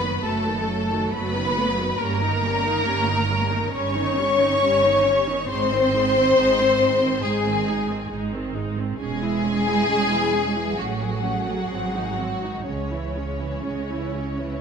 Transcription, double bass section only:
Already playing: F#1
0.24 F#1
1.13 F#1
1.99 G1
2.86 G1
3.72 G1
4.61 G1
5.50 G#1
6.39 G#1
7.25 G#1
8.12 G#1
9.00 E1
9.90 E1
10.78 A1
11.71 G#1
12.65 C#2
13.65 C#2

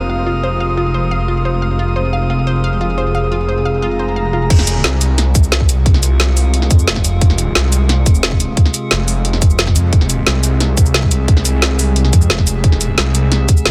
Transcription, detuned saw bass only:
Already playing: F1
4.50 F1
4.84 C2
5.35 C2
6.71 F2
6.88 F1
7.21 F1
7.55 C2
8.06 F1
8.91 F1
9.76 F2
9.93 F1
10.27 C2
10.77 C2
12.13 F2
12.30 F1
12.64 F1
12.98 C2
13.65 F1

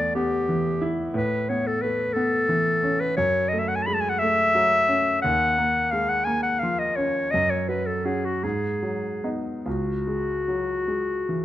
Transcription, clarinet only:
Already playing: D5
0.15 G4
1.15 B4
1.49 C#5
1.67 A4
1.82 B4
2.13 A4
3.00 B4
3.17 C#5
3.49 D#5
3.59 E5
3.68 F#5
3.76 G#5
3.82 A5
3.87 B5
3.94 A5
4.01 G#5
4.10 F#5
4.19 E5
5.22 F#5
5.91 F5
6.09 F#5
6.25 G#5
6.43 F#5
6.59 F5
6.79 D#5
6.96 C#5
7.31 D#5
7.50 C#5
7.69 B4
7.87 A4
8.05 G#4
8.26 F#4
8.44 G#4
9.65 F#4

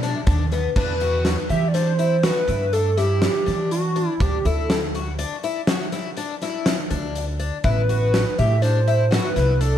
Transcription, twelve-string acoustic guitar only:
0.03 D4
0.27 D4
0.52 B3
0.77 D4
1.01 F#4
1.49 G4
1.75 D4
1.99 E4
2.23 F#4
2.48 E4
2.73 D4
2.97 E4
3.46 D4
3.96 D4
4.21 D4
4.46 E4
4.95 F#4
5.19 D4
5.44 E4
5.68 F#4
5.92 E4
6.17 D4
6.42 E4
6.91 D4
7.40 D4
7.64 E4
7.89 F#4
8.39 G4
8.62 D4
8.88 E4
9.11 F#4
9.36 E4
9.61 D4

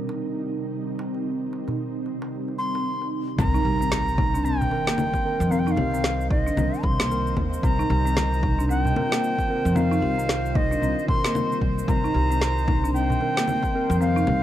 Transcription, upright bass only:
3.38 C2
3.65 C2
5.40 F2
5.77 C2
6.57 C2
6.84 C2
7.37 D#2
7.63 C2
7.90 C2
9.65 F2
10.02 C2
10.82 C2
11.62 C2
11.88 C2
12.14 C2
13.90 F2
14.27 C2

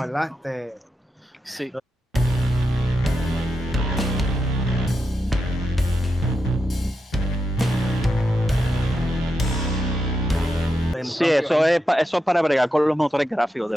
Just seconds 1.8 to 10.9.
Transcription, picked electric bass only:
2.16 B0
3.06 E1
3.75 B0
4.21 C1
4.67 B0
4.89 B0
5.33 F1
6.23 B0
6.46 B0
7.14 G1
7.59 B0
8.05 A1
8.50 B0
8.97 E1
9.41 B0
10.31 E1

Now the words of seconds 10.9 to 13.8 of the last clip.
Sí, eso es, pa- eso es para bregar con los motores gráficos, de